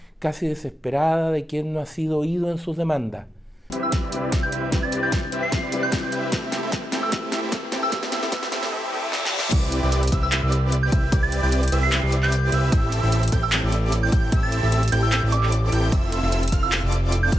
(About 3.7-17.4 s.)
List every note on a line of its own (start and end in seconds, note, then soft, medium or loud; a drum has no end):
3.70 6.29 C2 medium
3.70 6.29 C3 medium
3.70 4.09 G3 medium
3.70 4.10 C4 medium
3.70 4.00 C4 medium
3.70 4.10 D4 medium
3.70 6.29 D4 medium
3.70 4.11 E4 medium
3.70 4.00 E4 medium
3.70 4.00 G4 medium
3.70 4.11 B4 medium
3.70 8.68 B4 medium
3.70 4.00 B4 medium
3.70 6.29 E5 medium
3.70 4.00 E5 loud
3.70 closed hi-hat medium
3.70 riser medium
3.83 3.91 E6 medium
3.92 kick loud
3.92 snare soft
3.92 closed hi-hat medium
4.03 4.50 C4 medium
4.03 4.50 E4 medium
4.03 4.50 G4 medium
4.03 4.50 B4 medium
4.03 4.50 D5 loud
4.10 4.69 G3 medium
4.10 4.69 C4 medium
4.10 4.70 D4 medium
4.10 4.70 E4 medium
4.10 closed hi-hat medium
4.14 4.71 B4 medium
4.32 kick medium
4.32 snare medium
4.32 closed hi-hat medium
4.43 4.51 G6 medium
4.52 4.70 C4 medium
4.52 4.70 E4 medium
4.52 4.70 G4 medium
4.52 4.70 B4 medium
4.52 4.70 E5 medium
4.52 closed hi-hat medium
4.70 5.69 G3 medium
4.70 5.69 C4 medium
4.70 5.00 C4 loud
4.70 5.70 D4 medium
4.70 5.00 E4 medium
4.70 5.70 E4 medium
4.70 5.00 G4 medium
4.70 5.00 B4 medium
4.70 5.00 D5 loud
4.70 kick medium
4.70 snare medium
4.70 closed hi-hat medium
4.74 5.71 B4 medium
4.83 4.91 A6 medium
4.92 closed hi-hat medium
5.03 5.22 C4 medium
5.03 5.22 E4 medium
5.03 5.22 G4 medium
5.03 5.22 B4 medium
5.03 5.22 D5 loud
5.03 5.11 G6 medium
5.12 kick loud
5.12 snare medium
5.12 closed hi-hat medium
5.32 5.60 C4 medium
5.32 5.60 E4 medium
5.32 5.60 G4 medium
5.32 5.60 B4 medium
5.32 5.60 E5 loud
5.32 closed hi-hat medium
5.43 5.51 C7 medium
5.52 kick loud
5.52 snare medium
5.52 closed hi-hat medium
5.63 6.10 C4 medium
5.63 6.10 E4 medium
5.63 6.10 G4 medium
5.63 6.10 B4 medium
5.63 6.10 D5 loud
5.71 5.90 G3 medium
5.71 5.90 C4 medium
5.71 5.90 D4 medium
5.71 5.90 E4 medium
5.71 5.91 B4 medium
5.71 closed hi-hat medium
5.83 6.23 G6 medium
5.91 6.30 G3 loud
5.91 6.30 C4 medium
5.91 6.30 D4 medium
5.91 6.30 E4 medium
5.91 6.31 B4 loud
5.91 kick loud
5.91 snare medium
5.91 closed hi-hat medium
6.12 6.30 C4 medium
6.12 6.30 E4 medium
6.12 6.30 G4 medium
6.12 6.30 B4 medium
6.12 6.30 E5 medium
6.12 closed hi-hat medium
6.30 8.70 A2 medium
6.30 8.70 E3 medium
6.30 7.09 A3 medium
6.30 7.10 C4 medium
6.30 8.70 C4 medium
6.30 6.60 C4 medium
6.30 6.60 E4 medium
6.30 7.11 E4 medium
6.30 6.60 G4 medium
6.30 7.11 G4 medium
6.30 6.60 A4 medium
6.30 6.60 E5 loud
6.30 8.70 G5 medium
6.30 kick loud
6.30 snare medium
6.30 closed hi-hat medium
6.34 7.12 B4 medium
6.52 snare medium
6.52 closed hi-hat medium
6.63 6.82 C4 medium
6.63 6.82 E4 medium
6.63 6.82 G4 medium
6.63 6.82 A4 medium
6.63 6.82 E5 loud
6.72 kick loud
6.72 snare medium
6.72 closed hi-hat medium
6.92 7.11 C4 medium
6.92 7.11 E4 medium
6.92 7.11 G4 medium
6.92 7.11 A4 medium
6.92 7.11 G5 loud
6.92 snare medium
6.92 closed hi-hat medium
7.03 7.11 E6 medium
7.10 7.89 A3 medium
7.10 7.90 C4 medium
7.10 7.40 C4 medium
7.10 7.40 E4 medium
7.10 7.91 E4 medium
7.10 7.40 G4 medium
7.10 7.91 G4 medium
7.10 7.40 A4 medium
7.10 7.40 E5 loud
7.10 kick loud
7.10 snare medium
7.10 closed hi-hat medium
7.14 7.92 B4 medium
7.32 snare medium
7.32 closed hi-hat medium
7.43 7.62 C4 medium
7.43 7.62 E4 medium
7.43 7.62 G4 medium
7.43 7.62 A4 medium
7.43 7.62 E5 loud
7.52 kick loud
7.52 snare medium
7.52 closed hi-hat medium
7.72 7.91 C4 medium
7.72 7.91 E4 medium
7.72 7.91 G4 medium
7.72 7.91 A4 medium
7.72 7.91 G5 loud
7.72 snare medium
7.72 closed hi-hat medium
7.83 7.91 E6 medium
7.90 8.29 A3 medium
7.90 8.30 C4 medium
7.90 8.20 C4 loud
7.90 8.20 E4 medium
7.90 8.31 E4 medium
7.90 8.20 G4 medium
7.90 8.31 G4 medium
7.90 8.20 A4 medium
7.90 8.20 E5 loud
7.90 8.02 E6 medium
7.90 kick loud
7.90 snare medium
7.90 closed hi-hat medium
7.94 8.32 B4 medium
8.03 snare medium
8.12 snare medium
8.12 closed hi-hat medium
8.23 8.31 C4 medium
8.23 8.31 E4 medium
8.23 8.31 G4 medium
8.23 8.31 A4 medium
8.23 8.31 E5 loud
8.23 snare medium
8.30 8.70 A3 medium
8.30 8.70 C4 medium
8.30 8.60 C4 loud
8.30 8.60 E4 medium
8.30 8.71 E4 medium
8.30 8.60 G4 medium
8.30 8.71 G4 medium
8.30 8.60 A4 medium
8.30 8.60 E5 loud
8.30 8.42 E6 medium
8.30 kick loud
8.30 snare loud
8.30 closed hi-hat medium
8.34 8.72 B4 medium
8.43 snare medium
8.52 snare loud
8.52 closed hi-hat medium
8.63 8.71 C4 medium
8.63 8.71 E4 medium
8.63 8.71 G4 medium
8.63 8.71 A4 medium
8.63 8.71 E5 loud
8.63 snare medium
8.72 8.91 C4 loud
8.72 8.91 E4 medium
8.72 8.91 G4 medium
8.72 8.91 A4 medium
8.72 8.91 E5 loud
8.72 reverse cymbal medium
8.92 9.11 C4 loud
8.92 9.11 E4 medium
8.92 9.11 G4 medium
8.92 9.11 A4 medium
8.92 9.11 E5 loud
9.12 9.31 C4 loud
9.12 9.31 E4 medium
9.12 9.31 G4 medium
9.12 9.31 A4 medium
9.12 9.31 E5 loud
9.12 snare medium
9.25 snare medium
9.32 9.51 C4 loud
9.32 9.51 E4 medium
9.32 9.51 G4 loud
9.32 9.51 A4 loud
9.32 9.51 E5 loud
9.39 snare loud
9.52 9.81 C2 loud
9.52 9.80 C4 loud
9.52 9.80 E4 medium
9.52 9.80 G4 medium
9.52 9.80 B4 loud
9.52 9.80 D5 loud
9.52 9.80 D6 loud
9.52 kick loud
9.52 closed hi-hat medium
9.52 crash loud
9.72 closed hi-hat medium
9.83 10.10 C2 loud
9.83 10.02 C4 loud
9.83 10.02 E4 medium
9.83 10.02 G4 medium
9.83 10.02 B4 medium
9.83 10.02 D5 loud
9.83 10.02 D6 loud
9.92 closed hi-hat medium
10.03 closed hi-hat medium
10.07 closed hi-hat medium
10.12 10.41 C2 loud
10.12 10.40 C4 loud
10.12 10.40 E4 medium
10.12 10.40 G4 medium
10.12 10.40 B4 medium
10.12 10.40 E5 loud
10.12 10.40 E6 loud
10.12 kick medium
10.12 closed hi-hat medium
10.23 10.31 E6 medium
10.32 clap loud
10.32 closed hi-hat medium
10.43 10.90 C2 loud
10.43 10.90 C4 medium
10.43 10.90 E4 medium
10.43 10.90 G4 medium
10.43 10.90 B4 medium
10.43 10.90 D5 loud
10.43 10.90 D6 loud
10.52 closed hi-hat medium
10.72 closed hi-hat medium
10.83 10.91 G6 medium
10.92 11.10 C2 loud
10.92 11.10 C4 medium
10.92 11.10 E4 medium
10.92 11.10 G4 medium
10.92 11.10 B4 medium
10.92 11.10 E5 medium
10.92 11.10 E6 medium
10.92 kick loud
10.92 closed hi-hat medium
11.12 11.41 C2 medium
11.12 11.40 C4 loud
11.12 11.40 E4 medium
11.12 11.40 G4 medium
11.12 11.40 B4 loud
11.12 11.40 D5 loud
11.12 11.40 D6 loud
11.12 kick loud
11.12 closed hi-hat medium
11.23 11.31 A6 medium
11.32 closed hi-hat medium
11.43 11.70 C2 medium
11.43 11.62 C4 loud
11.43 11.62 E4 medium
11.43 11.62 G4 medium
11.43 11.62 B4 medium
11.43 11.62 D5 loud
11.43 11.62 D6 loud
11.43 11.51 G6 medium
11.52 closed hi-hat medium
11.63 closed hi-hat medium
11.68 closed hi-hat medium
11.72 12.01 C2 loud
11.72 12.00 C4 loud
11.72 12.00 E4 medium
11.72 12.00 G4 medium
11.72 12.00 B4 medium
11.72 12.00 E5 loud
11.72 12.00 E6 loud
11.72 closed hi-hat medium
11.83 11.92 C7 medium
11.92 clap loud
11.92 closed hi-hat medium
12.03 12.50 C2 loud
12.03 12.50 C4 medium
12.03 12.50 E4 medium
12.03 12.50 G4 medium
12.03 12.50 B4 medium
12.03 12.50 D5 loud
12.03 12.50 D6 loud
12.12 closed hi-hat medium
12.23 12.63 G6 loud
12.23 clap soft
12.32 closed hi-hat medium
12.52 12.70 C2 loud
12.52 12.70 C4 medium
12.52 12.70 E4 medium
12.52 12.70 G4 medium
12.52 12.70 B4 medium
12.52 12.70 E5 medium
12.52 12.70 E6 medium
12.52 closed hi-hat medium
12.72 13.01 A1 loud
12.72 13.00 C4 loud
12.72 13.00 E4 medium
12.72 13.00 G4 loud
12.72 13.00 A4 medium
12.72 13.00 E5 loud
12.72 13.00 E6 loud
12.72 kick loud
12.72 closed hi-hat medium
12.92 closed hi-hat medium
13.03 13.30 A1 loud
13.03 13.22 C4 loud
13.03 13.22 E4 medium
13.03 13.22 G4 medium
13.03 13.22 A4 medium
13.03 13.22 E5 loud
13.03 13.22 E6 loud
13.12 closed hi-hat medium
13.23 closed hi-hat soft
13.28 closed hi-hat medium
13.32 13.61 A1 loud
13.32 13.60 C4 loud
13.32 13.60 E4 medium
13.32 13.60 G4 medium
13.32 13.60 A4 medium
13.32 13.60 G5 loud
13.32 13.60 G6 loud
13.32 kick medium
13.32 closed hi-hat medium
13.43 13.52 E6 medium
13.52 clap loud
13.52 closed hi-hat medium
13.63 14.10 A1 loud
13.63 14.10 C4 medium
13.63 14.10 E4 medium
13.63 14.10 G4 medium
13.63 14.10 A4 medium
13.63 14.10 D5 loud
13.63 14.10 D6 loud
13.72 closed hi-hat medium
13.92 closed hi-hat medium
14.03 14.12 G6 medium
14.12 14.30 A1 loud
14.12 14.30 C4 medium
14.12 14.30 E4 medium
14.12 14.30 G4 medium
14.12 14.30 A4 medium
14.12 14.30 G5 medium
14.12 14.30 G6 medium
14.12 kick loud
14.12 closed hi-hat medium
14.32 14.61 A1 loud
14.32 14.60 C4 loud
14.32 14.60 E4 loud
14.32 14.60 G4 loud
14.32 14.60 A4 medium
14.32 14.60 E5 loud
14.32 14.60 E6 loud
14.32 kick loud
14.32 closed hi-hat medium
14.43 14.51 A6 medium
14.52 closed hi-hat medium
14.63 14.90 A1 medium
14.63 14.82 C4 medium
14.63 14.82 E4 medium
14.63 14.82 G4 medium
14.63 14.82 A4 medium
14.63 14.82 E5 loud
14.63 14.82 E6 loud
14.72 closed hi-hat medium
14.83 closed hi-hat soft
14.88 closed hi-hat medium
14.92 15.21 A1 loud
14.92 15.20 C4 loud
14.92 15.20 E4 medium
14.92 15.20 G4 medium
14.92 15.20 A4 medium
14.92 15.20 G5 loud
14.92 15.01 G6 medium
14.92 15.20 G6 loud
14.92 closed hi-hat medium
15.03 15.09 E6 medium
15.12 15.19 E6 medium
15.12 clap loud
15.12 closed hi-hat medium
15.23 15.70 A1 loud
15.23 15.70 C4 medium
15.23 15.70 E4 medium
15.23 15.70 G4 medium
15.23 15.70 A4 medium
15.23 15.70 D5 loud
15.23 15.70 D6 loud
15.32 15.63 D6 medium
15.32 closed hi-hat medium
15.43 clap soft
15.52 closed hi-hat medium
15.72 15.94 A1 loud
15.72 15.90 C4 medium
15.72 15.90 E4 medium
15.72 15.90 G4 medium
15.72 15.90 A4 medium
15.72 15.90 G5 medium
15.72 15.90 G6 medium
15.72 closed hi-hat medium
15.92 16.21 F1 loud
15.92 16.20 C4 loud
15.92 16.20 E4 loud
15.92 16.20 F4 medium
15.92 16.20 A4 medium
15.92 16.20 E5 loud
15.92 16.20 E6 loud
15.92 kick loud
15.92 closed hi-hat medium
16.12 closed hi-hat medium
16.23 16.50 F1 loud
16.23 16.42 C4 loud
16.23 16.42 E4 medium
16.23 16.42 F4 medium
16.23 16.42 A4 medium
16.23 16.42 E5 loud
16.23 16.42 E6 loud
16.32 closed hi-hat medium
16.43 closed hi-hat soft
16.48 closed hi-hat medium
16.52 16.81 F1 loud
16.52 16.80 C4 loud
16.52 16.80 E4 medium
16.52 16.80 F4 medium
16.52 16.80 A4 medium
16.52 16.80 F5 loud
16.52 16.80 F6 loud
16.52 kick medium
16.52 closed hi-hat medium
16.63 16.71 E6 medium
16.72 clap loud
16.72 closed hi-hat medium
16.83 17.30 F1 loud
16.83 17.30 C4 medium
16.83 17.30 E4 medium
16.83 17.30 F4 medium
16.83 17.30 A4 medium
16.83 17.30 D5 loud
16.83 17.30 D6 loud
16.92 closed hi-hat medium
17.12 closed hi-hat medium
17.23 17.31 G6 medium
17.32 17.38 F1 medium
17.32 17.38 C4 medium
17.32 17.38 E4 medium
17.32 17.38 F4 medium
17.32 17.38 A4 medium
17.32 17.38 F5 medium
17.32 17.38 F6 medium
17.32 kick loud
17.32 closed hi-hat medium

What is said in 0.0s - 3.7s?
casi desesperada de quien no ha sido oído en sus demandas.